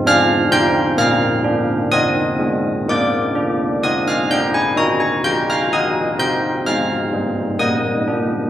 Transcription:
\new Staff \with { instrumentName = "Church bells" } { \time 3/4 \key bes \mixolydian \tempo 4 = 63 << { <f'' f'''>8 <g'' g'''>8 <f'' f'''>4 <ees'' ees'''>4 | <d'' d'''>4 <ees'' ees'''>16 <f'' f'''>16 <g'' g'''>16 aes''16 bes''16 aes''16 <g'' g'''>16 <f'' f'''>16 | <ees'' ees'''>8 <g'' g'''>8 <f'' f'''>4 <ees'' ees'''>4 | } \\ { d'8 c'8 bes8 d'8 c'8 aes8 | bes8 d'8 c'8 d'8 ees'8 f'8 | ees'8 c'8 aes8 g8 bes8 d'8 | } >> }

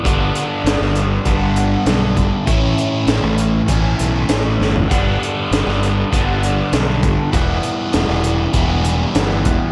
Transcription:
<<
  \new Staff \with { instrumentName = "Overdriven electric guitar" } { \clef bass \time 4/4 \key g \lydian \tempo 4 = 99 <g, d g b d'>2 <g, d g b d'>2 | <a, e a cis' e'>2 <a, e a cis' e'>2 | <g, d g b d'>2 <g, d g b d'>2 | <e g b e'>2 <e g b e'>2 | }
  \new Staff \with { instrumentName = "Fingered electric bass" } { \clef bass \time 4/4 \key g \lydian g,,8 r8 g,,16 g,,8. g,,4 b,,8 g,,16 r16 | a,,8 r8 a,,16 a,,8. a,,8 b,,8 a,,8 g,,8 | g,,8 r8 g,,16 g,,8. g,,4 b,,8 g,,16 r16 | e,,8 r8 e,,16 e,,8. e,,4 g,,8 e,,16 r16 | }
  \new DrumStaff \with { instrumentName = "Drums" } \drummode { \time 4/4 <hh bd>8 hh8 <hh sn>16 sn16 hh8 <hh bd>8 hh8 <hh sn>8 <hh bd>8 | <hh bd>8 hh8 <hh sn>8 hh8 <hh bd>8 hh8 <hh sn>8 sn16 tomfh16 | <hh bd>8 hh8 <hh sn>16 sn16 hh8 <hh bd>8 hh8 <hh sn>8 <hh bd>8 | <hh bd>8 hh8 <hh sn>16 sn16 hh8 <hh bd>8 hh8 <hh sn>8 <hh bd>8 | }
>>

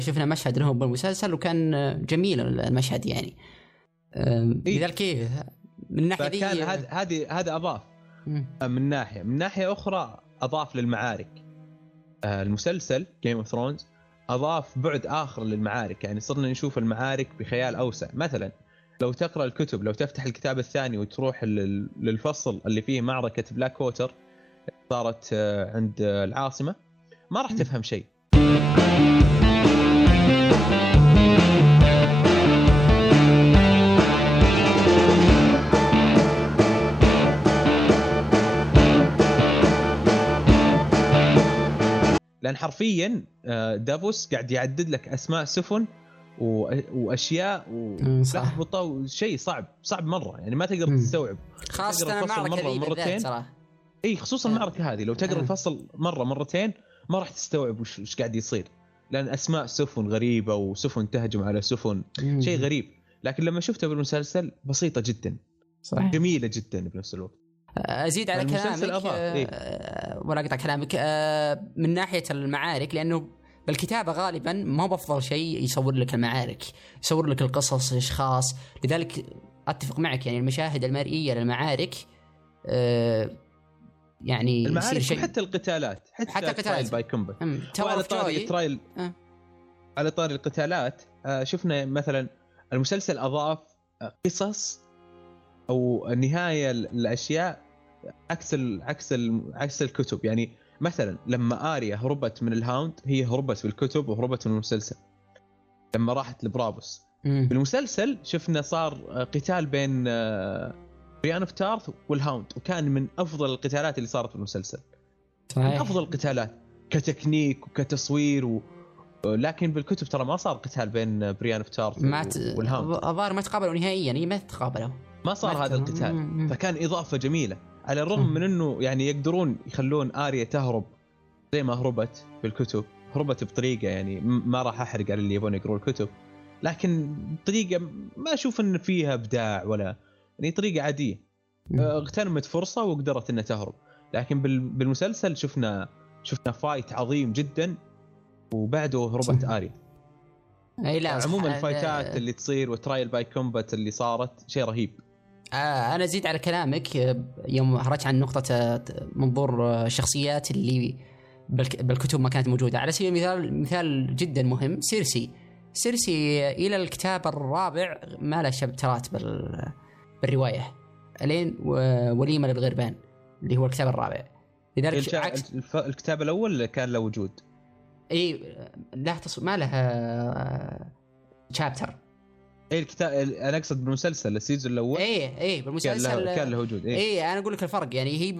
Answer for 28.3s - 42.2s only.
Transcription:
<<
  \new Staff \with { instrumentName = "Transistor combo organ" } { \time 4/4 \key c \lydian \tempo 4 = 138 r1 | r1 | <a' d'' fis''>8 r8 <a' d'' e''>8 r8 <a' d'' fis''>8 r8 <a' d'' fis''>8 r8 | <a' d'' fis''>8 r8 <a' d'' fis''>8 r8 <a' d'' e''>8 r8 <a' d'' a''>8 r8 |
<a' d'' fis''>8 r8 <a' d'' a''>8 r8 <a' d'' e''>8 r8 <a' d'' e''>8 r8 | <a' d'' fis''>8 r8 <a' d'' fis''>8 r8 <a' d'' fis''>8 r8 <a' d'' fis''>8 r8 | <a' d'' fis''>8 r8 <a' d'' fis''>8 r8 <a' d'' fis''>8 r8 <a' d'' fis''>8 r8 | <a' d'' a''>8 r8 <a' d'' fis''>8 r8 <a' d'' a''>8 r8 <a' d'' fis''>8 r8 | }
  \new Staff \with { instrumentName = "Distorted electric guitar" } { \time 4/4 \key c \lydian <d d'>8 d8 <f f'>8 <d d'>8 d8 <a a'>8 <d d'>4 | <f f'>8 <c' c''>8 d8 <g g'>8 d8 <gis gis'>8 <f f'>8 d8 | <d d'>8 d8 <f f'>8 <d d'>8 d8 <a a'>8 <d d'>4 | <g g'>4 <d d'>4 <g g'>4 <f f'>4 |
<d a d'>8 r4 <d a d'>8 r2 | <d a d'>8 r4 <d a d'>8 r2 | <d a d'>8 r4 <d a d'>8 r2 | <d a d'>8 r4 <d a d'>8 r2 | }
  \new Staff \with { instrumentName = "Picked electric bass" } { \clef bass \time 4/4 \key c \lydian d,8 d,8 f,8 d,8 d,8 a,8 d,4 | f,8 c8 d,8 g,8 d,8 gis,8 f,8 d,8 | d,8 d,8 f,8 d,8 r8 a,8 d,4 | g,4 d,4 g,4 f,4 |
d,8 d,8 d,8 d,8 d,8 d,8 a,8 d,8 | d,8 d,8 d,8 d,8 d,8 d,8 a,8 d,8 | d,8 d,8 d,8 d,8 d,8 d,8 a,8 d,8 | d,8 d,8 d,8 d,8 d,8 d,8 a,8 d,8 | }
  \new DrumStaff \with { instrumentName = "Drums" } \drummode { \time 4/4 <hho bd>4 <hho sn>4 <hho bd>8 bd8 <hho sn>4 | <hho bd>4 <hho sn>4 <hho bd>8 bd8 <hho sn>4 | <hho bd>4 <hho sn>4 <hho bd>8 bd8 <hho sn>4 | <hho bd>4 <hho sn>4 <bd sn>16 sn16 sn16 sn16 sn16 sn16 sn16 sn16 |
<cymc bd sn>4 <hho sn>4 <hho sn>4 <hho sn>4 | <hho bd sn>4 <hho sn>4 <hho sn>4 <hho sn>4 | <hho bd sn>4 <hho sn>4 <hho sn>4 <hho sn>4 | <hho bd sn>4 <hho sn>4 <hho sn>4 sn8 sn16 sn16 | }
>>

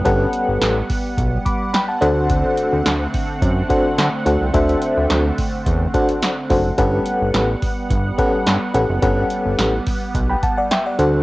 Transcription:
<<
  \new Staff \with { instrumentName = "FM electric piano" } { \time 4/4 \key g \lydian \tempo 4 = 107 << { r2 r8 <b'' d'''>8 <g'' b''>16 <fis'' a''>8 r16 | r1 | r1 | r1 |
r2 r16 <g'' b''>16 <fis'' a''>16 <d'' fis''>16 <e'' g''>16 <d'' fis''>8 r16 | } \\ { <cis' g' a' b' fis''>4~ <cis' g' a' b' fis''>16 r2 r16 <d' fis' a' c'' fis''>8~ | <d' fis' a' c'' fis''>4 r4. <d' fis' a' c'' fis''>8 r8 <d' fis' a' c'' fis''>8 | <d' fis' a' c'' e''>4~ <d' fis' a' c'' e''>16 r4 r16 <d' fis' a' c'' fis''>8 r8 <d' fis' a' c'' fis''>8 | <cis' g' a' b' fis''>4~ <cis' g' a' b' fis''>16 r4 r16 <cis' g' a' b' fis''>8 r8 <cis' g' a' b' fis''>8 |
<cis' g' a' b' fis''>4~ <cis' g' a' b' fis''>16 r2 r16 <d' fis' a' c'' fis''>8 | } >> }
  \new Staff \with { instrumentName = "Analog synth pad" } { \time 4/4 \key g \lydian << { fis''1~ | fis''1~ | fis''1 | fis''1~ |
fis''2.~ fis''8 fis'8 | } \\ { <g b>2.~ <g b>8 <d a c'>8~ | <d a c'>1~ | <d a c'>1 | <g b>1~ |
<g b>2.~ <g b>8 <d a c'>8 | } >> }
  \new Staff \with { instrumentName = "Analog synth bass" } { \clef bass \time 4/4 \key g \lydian g,,8 r16 g,,16 a,,8 r8 b,,8 r4 d,8~ | d,8 r16 d,16 d,8 r8 fis,8 r8 d16 r16 d,16 c,16 | d,8 r16 d,16 d,8 r8 e,8 r4 fis,,8 | g,,8 r16 g,,16 a,,8 r8 g,,8 r8 g,16 r16 a,,16 fis,,16 |
g,,8 r16 g,,16 a,,8 r8 b,,8 r4 d,8 | }
  \new DrumStaff \with { instrumentName = "Drums" } \drummode { \time 4/4 <hh bd>8 hh8 <hc hh sn>8 <hho bd>8 <hh bd>8 <hh bd>8 <hc hh sn>8 hh8 | <hh bd>8 hh8 <hc hh sn>8 <hho bd>8 <hh bd>8 <hh bd>8 <hc hh sn>8 hh8 | <hh bd>16 hh16 hh8 <hc hh sn>8 <hho bd>8 <hh bd>8 <hh bd>16 hh16 <hc hh sn>8 <hho bd>8 | <hh bd>8 hh8 <hc hh sn>8 <hho bd>8 <hh bd>8 <hh bd>8 <hc hh sn>8 hh8 |
<hh bd>8 hh8 <hc hh sn>8 <hho bd>8 <hh bd>8 <hh bd>8 <hc hh sn>8 hh8 | }
>>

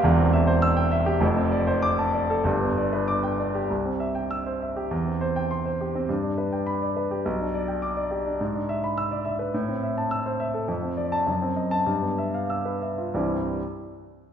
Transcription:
\new Staff \with { instrumentName = "Grand piano" } { \time 2/4 \key c \major \tempo 4 = 101 << { r4 e'''8 r8 | r4 d'''8 r8 | r4 d'''8 r8 | r4 e'''8 r8 |
r4 c'''8 r8 | r4 b''8 r8 | r4 d'''8 r8 | r4 e'''8 r8 |
r4 e'''8 r8 | r8. a''16 r8. a''16 | r4 e'''8 r8 | <c, g, e g c' e'>8 r4. | } \\ { <e,, e,>16 c'16 e''16 c''8 g''16 e''16 g'16 | <f,, f,>16 c'16 d''16 c''8 a''16 d''16 a'16 | <g,, g,>16 b16 d''16 b'8 g''16 d''16 g'16 | c,16 c'16 e''16 g''8 c''16 e''16 g'16 |
e,16 c'16 c''16 g''8 c''16 g'16 c'16 | g,16 d'16 b'16 g''8 d''16 b'16 g'16 | b,,16 d'16 d''16 g''8 d''16 g'16 d'16 | gis,16 d'16 e''16 b''8 d''16 e''16 b'16 |
a,16 c'16 e''16 a''8 c''16 e''16 a'16 | f,16 c'16 d''8 fis,16 c'16 dis''8 | g,16 b16 e''16 f''8 b'16 e''16 f'16 | r2 | } >> }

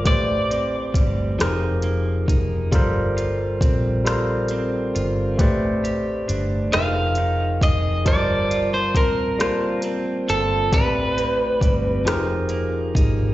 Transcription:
<<
  \new Staff \with { instrumentName = "Clean electric guitar" } { \time 6/8 \key a \phrygian \tempo 4. = 45 d''2~ d''8 r8 | r2. | r4. f''4 ees''8 | d''8. c''16 bes'4 r8 a'8 |
b'4. r4. | }
  \new Staff \with { instrumentName = "Tine electric piano" } { \time 6/8 \key a \phrygian <a g' b' c'' d''>4. <f ees' g' aes' bes'>4. | <g f' a' bes' c''>4. <g f' a' bes' c''>4. | <a g' b' c'' d''>4. <f ees' aes' bes' g''>4. | <g f' bes' c'' a''>4. <g bes f' c'' a''>4. |
<a c' g' b' d''>4. <f ees' g' aes' bes'>4. | }
  \new Staff \with { instrumentName = "Clean electric guitar" } { \time 6/8 \key a \phrygian a,8 c'8 g8 f8 bes8 ees'8 | g8 f'8 c'8 f'8 c'8 f'8 | a8 g'8 d'8 f8 ees'8 aes'8 | g8 f'8 c'8 f'8 c'8 f'8 |
a,8 c'8 g8 f8 bes8 ees'8 | }
  \new Staff \with { instrumentName = "Fingered electric bass" } { \clef bass \time 6/8 \key a \phrygian a,,4 g,,8 f,,4 f,,8 | g,,4 bes,,4. g,,8 | a,,4 g,,8 f,,4 f,,8 | g,,4 bes,,4. g,,8 |
a,,4 g,,8 f,,4 aes,,8 | }
  \new DrumStaff \with { instrumentName = "Drums" } \drummode { \time 6/8 <hh bd>8 hh8 <hh bd>8 <hh ss>8 hh8 <hh bd>8 | <hh bd>8 hh8 <hh bd>8 <hh ss>8 hh8 hh8 | <hh bd>8 hh8 hh8 <hh ss>8 hh8 <hh bd>8 | <hh bd>8 hh8 <hh bd>8 <hh ss>8 hh8 hh8 |
<hh bd>8 hh8 <hh bd>8 <hh ss>8 hh8 <hh bd>8 | }
>>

